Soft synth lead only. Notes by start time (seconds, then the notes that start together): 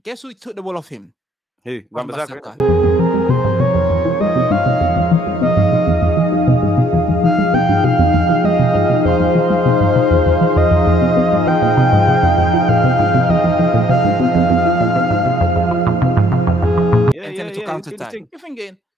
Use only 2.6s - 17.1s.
Already playing: G#4
3.00 A#4
3.30 C5
3.60 C#5
4.21 D#5
4.52 F5
5.42 D#5
7.24 F5
7.54 G5
7.84 F5
8.45 D#5
9.06 C5
9.36 C5
10.57 D#5
11.47 G5
12.69 F5
13.30 D#5
13.90 F5
14.21 F5
16.63 G#4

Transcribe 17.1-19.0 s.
Yeah, and yeah, yeah. counter he's doing his attack. thing. You're thinking,